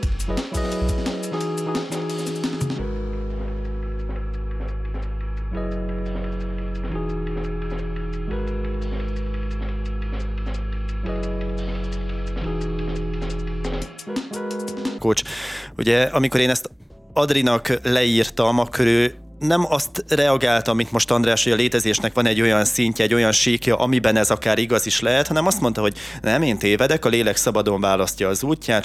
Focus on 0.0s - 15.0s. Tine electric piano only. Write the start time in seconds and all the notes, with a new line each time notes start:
0.28 F#3 E4 G#4 B4 D#5
0.52 F#3 E4 G#4
0.56 B4 D#5
1.31 E3 D#4 F#4 G#4
1.66 E3 D#4 F#4 G#4
1.90 E3 D#4 F#4
1.95 G#4
2.75 G#3 F#4 A#4
2.81 B4
5.51 F#3 E4 G#4
5.56 B4 D#5
6.89 E3 D#4 F#4
6.95 G#4
8.27 G#3 F#4 A#4
8.33 B4
11.03 F#3 E4 G#4
11.07 B4 D#5
12.41 E3 D#4 F#4
12.47 G#4
14.07 G#3 F#4 A#4 B4
14.31 G#3 F#4 A#4
14.36 B4